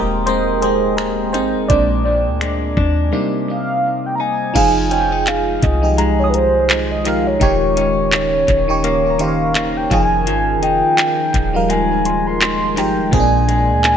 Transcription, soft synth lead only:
3.50 F5
4.06 G5
4.15 A#5
4.21 G#5
4.92 G5
5.28 F5
5.63 D#5
6.20 C#5
6.30 B4
6.35 C5
6.91 D#5
7.07 F5
7.27 C#5
9.21 F5
9.77 G5
9.92 G#5
10.63 G5
11.56 F5
11.70 G#5
12.27 C6
12.78 G5
13.14 G#5

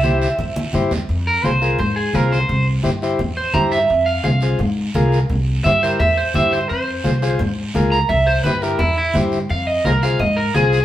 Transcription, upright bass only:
Already playing: C2
0.39 E2
0.74 G2
1.09 F2
1.44 C2
1.79 G#2
2.14 C2
2.49 C2
2.85 G2
3.19 E2
3.54 G2
3.90 F2
4.25 C2
4.60 G#2
4.95 C2
5.29 C2
5.65 G2
6.00 E2
6.35 G2
6.70 F2
7.05 C2
7.41 G#2
7.75 C#2
8.10 C2
8.45 G2
8.79 E2
9.15 G2
9.50 F2
9.86 C2
10.20 G#2
10.55 C2

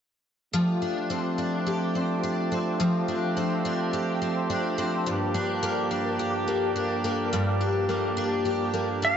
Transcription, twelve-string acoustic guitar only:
0.53 F3
0.82 D4
1.10 C4
1.38 D4
1.67 G4
1.95 C4
2.23 D4
2.52 C4
2.80 F3
3.08 D4
3.37 C4
3.65 D4
3.93 G4
4.22 C4
4.50 D4
4.78 C4
5.06 G2
5.34 D4
5.63 A#3
5.91 D4
6.19 G4
6.48 A#3
6.76 D4
7.04 A#3
7.33 G2
7.61 D4
7.89 A#3
8.17 D4
8.45 G4
8.74 A#3
9.02 D4

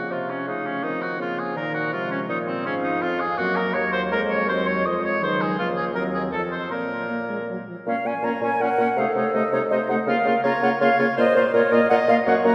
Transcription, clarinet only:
Already playing: A#3
0.47 A3
0.83 C4
1.20 A#3
1.93 G#3
2.30 A#3
2.67 C#4
3.03 C4
3.39 A#3
4.48 C4
4.85 G#3
5.22 F#3
5.59 A#3
5.96 C4
6.33 C4
6.71 A#3
8.24 C#5
8.61 A#4
8.98 A4
9.72 C5
10.07 A#4
10.44 C#5
10.81 C#5
11.17 C5
11.54 A#4
11.90 D#5
12.27 C#5

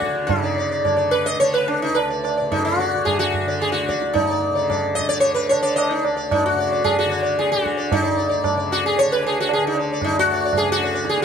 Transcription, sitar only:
Already playing: F#4
0.02 D5
0.27 D#4
0.44 D5
0.58 D5
0.71 D5
0.85 D5
0.97 D5
1.11 B4
1.26 D#5
1.40 C#5
1.54 B4
1.68 D4
1.82 D#4
1.95 B4
2.10 D5
2.24 D5
2.38 D5
2.52 D#4
2.65 F#4
2.80 D5
3.05 G#4
3.19 F#4
3.48 D5
3.62 G#4
3.72 F#4
3.89 D5
4.13 D#4
4.30 D5
4.55 D5
4.70 D5
4.95 D#5
5.09 D5
5.20 C#5
5.34 B4
5.49 C#5
5.62 D5
5.76 D#5
5.91 D#4
6.04 D5
6.17 D5
6.32 D#4
6.46 F#4
6.59 D5
6.72 D5
6.84 G#4
6.99 F#4
7.10 D5
7.23 D5
7.39 G#4
7.52 F#4
7.77 D5
7.92 D#4
8.03 D5
8.17 D5
8.29 D5
8.44 D5
8.57 D5
8.72 F#4
8.86 G#4
8.99 C#5
9.12 B4
9.27 G#4
9.40 F#4
9.53 G#4
9.67 D#4
9.79 D5
9.93 D5
10.04 D#4
10.19 F#4
10.32 D5
10.45 D5
10.57 G#4
10.72 F#4
10.83 D5
10.95 D5
11.09 G#4

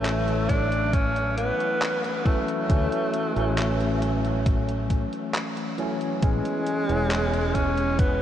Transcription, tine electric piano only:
Already playing: E3 F#3 A3 C#4 C#5
2.25 E3 F#3 A3 C#4
2.69 E3 F#3 A3 C#4
3.35 E3 F#3 A3 C#4
5.78 E3 F#3 A3 C#4
6.22 E3 G#3 B3 C#4
6.88 E3 G#3 B3 C#4

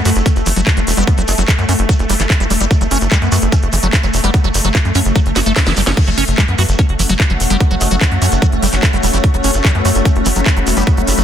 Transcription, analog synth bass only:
0.05 F#2
0.16 F#1
0.36 F#1
0.46 F#1
0.56 F#1
0.77 F#1
0.87 E1
0.97 F#1
1.18 F#1
1.28 F#1
1.38 F#1
1.58 F#2
1.69 F#2
1.79 F#1
1.99 F#1
2.09 F#1
2.20 F#1
2.40 F#1
2.50 E1
2.60 F#1
2.81 F#1
2.91 F#1
3.01 F#1
3.22 F#2
3.32 F#2
3.42 F#1
3.63 F#1
3.73 F#1
3.83 F#1
4.03 F#1
4.14 E1
4.24 F#1
4.44 F#1
4.54 F#1
4.65 F#1
4.85 F#2
4.95 F#2
5.05 F#1
5.26 F#1
5.36 F#1
5.46 F#1
5.67 F#1
5.77 F#1
5.87 F#1
6.07 F#1
6.18 F#1
6.28 F#1
6.48 F#2
6.58 F#2
6.69 F#1
6.89 F#1
6.99 F#1
7.09 F#1
7.30 F#1
7.40 E1
7.50 F#1
7.71 F#1
7.81 F#1
7.91 F#1
8.11 F#2
8.22 F#2
8.32 F#1
8.52 F#1
8.63 F#1
8.73 F#1
8.93 F#1
9.03 E1
9.14 F#1
9.34 F#1
9.44 F#1
9.54 F#1
9.75 F#2
9.85 F#2
9.95 F#1
10.16 F#1
10.26 F#1
10.36 F#1
10.56 F#1
10.67 E1
10.77 F#1
10.97 F#1
11.07 F#1
11.18 F#1

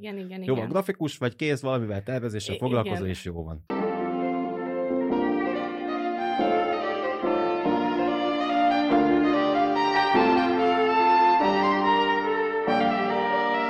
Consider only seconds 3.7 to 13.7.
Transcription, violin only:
3.70 G4
3.80 F4
5.12 A#4
5.45 C5
5.55 D5
5.88 D#5
5.98 F5
6.18 G5
6.40 F5
6.73 D#5
6.82 D5
7.03 C5
7.23 A4
7.66 A#4
7.98 C5
8.07 D5
8.40 D#5
8.49 F5
8.71 G5
8.91 F5
9.24 D#5
9.33 D5
9.54 F5
9.76 A#5
9.96 G5
10.16 A5
10.37 G5
10.58 F5
10.89 A5
11.41 A#5
11.63 C6
11.84 A#5
12.68 G5
12.80 F5
12.90 E5
13.10 D5
13.31 D5
13.54 E5

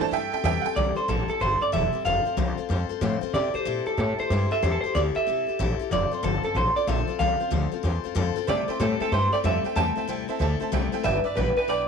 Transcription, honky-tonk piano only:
0.00 E3 A3 D4 C5 A5
0.13 E5 G5
0.33 E5 G5
0.45 E5 G5
0.61 F#5
0.66 G5
8.47 C5 E5 G5
8.68 C5 E5 G5
8.80 C5 E5 G5
9.00 C5 E5 G5
9.12 C5 E5 G5
9.32 C5 E5 G5
9.44 C5 E5 G5
9.64 C5 E5 G5
9.76 C5 E5 G5
9.97 C5 E5 G5
10.08 C5 E5 G5
10.29 C5 E5 A5
10.40 C5 E5 A5
10.60 C5 E5 A5
10.72 C5 E5 G5
10.92 C5 E5 G5
11.04 B4 D5 G5
11.24 B4 D5 E5
11.35 B4 D5 G5
11.57 B4 D5 G5
11.68 B4 D5 G5

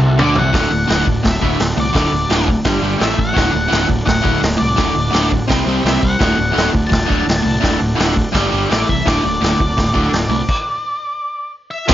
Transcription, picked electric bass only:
Already playing: C2
0.20 D2
0.37 C2
0.54 D1
0.72 D1
0.90 D1
1.07 D1
1.25 D1
1.43 D1
1.60 D1
1.77 C2
1.95 D1
2.12 D1
2.30 D1
2.65 G1
2.82 G1
3.01 A1
3.18 A1
3.37 D1
3.54 D1
3.72 D1
3.89 D1
4.08 D1
4.25 D1
4.42 D1
4.62 C2
4.78 D1
4.96 D1
5.13 D1
5.50 C2
5.66 C2
5.84 C2
6.03 C2
6.21 D1
6.39 D1
6.56 D1
6.75 D1
6.93 D1
7.10 D1
7.28 D1
7.45 C2
7.64 D1
7.82 D1
7.98 D1
8.34 G1
8.53 G1
8.72 A1
8.90 C2
9.07 D1
9.25 D1
9.42 D1
9.61 D1
9.78 D1
9.96 D1
10.12 D1
10.29 C2
11.89 F1

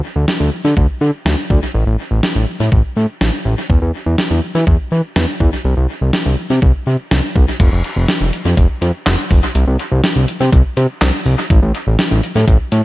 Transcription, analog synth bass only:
0.16 D2
0.40 D2
0.65 D3
0.77 D2
1.01 D3
1.25 D2
1.50 D2
1.74 A1
1.86 A1
2.11 A1
2.36 A1
2.60 A2
2.72 A1
2.97 A2
3.21 A1
3.45 A1
3.70 E2
3.82 E2
4.06 E2
4.31 E2
4.55 E3
4.67 E2
4.92 E3
5.16 E2
5.40 E2
5.65 C2
5.77 C2
6.01 C2
6.26 C2
6.50 C3
6.62 C2
6.87 C3
7.11 C2
7.36 C2
7.60 F1
7.72 F1
7.96 F1
8.21 F1
8.45 F2
8.57 F1
8.82 F2
9.06 F1
9.31 F1
9.55 C2
9.67 C2
9.92 C2
10.16 C2
10.40 C3
10.52 C2
10.77 C3
11.01 C2
11.26 C2
11.50 A1
11.62 A1
11.87 A1
12.11 A1
12.35 A2
12.48 A1
12.72 A2

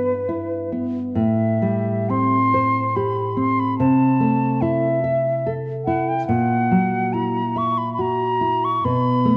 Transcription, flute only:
Already playing: B4
1.15 E5
2.10 C6
2.96 B5
3.38 C6
3.60 B5
3.79 A5
4.61 E5
5.85 F#5
6.09 G5
6.27 F#5
7.13 A#5
7.58 C#6
7.78 B5
7.94 B5
8.01 A#5
8.65 C#6
8.85 B5

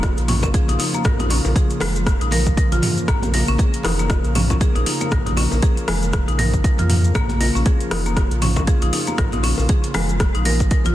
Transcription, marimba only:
0.29 C#4
0.44 C#4
0.54 G#4
0.69 D#4
0.80 D#4
0.94 A#3
1.05 A#4
1.20 D#4
1.31 C#4
1.56 G#4
1.81 G#3
2.22 D#4
2.32 A#4
2.58 A#4
2.72 F4
3.08 A#3
3.34 A#4
3.48 C#4
3.59 G#4
3.85 D#4
3.99 A#3
4.35 C#4
4.50 C#4
4.61 G#4
4.76 D#4
4.86 D#4
5.01 A#3
5.12 A#4
5.26 D#4
5.37 C#4
5.63 G#4
5.88 G#3
6.28 D#4
6.39 A#4
6.64 A#4
6.79 F4
7.15 A#3
7.41 A#4
7.55 C#4
7.66 G#4
7.91 D#4
8.06 A#3
8.42 C#4
8.57 C#4
8.67 G#4
8.82 D#4
8.93 D#4
9.08 A#3
9.18 A#4
9.33 D#4
9.44 C#4
9.69 G#4
9.95 G#3
10.35 D#4
10.46 A#4
10.71 A#4
10.86 F4

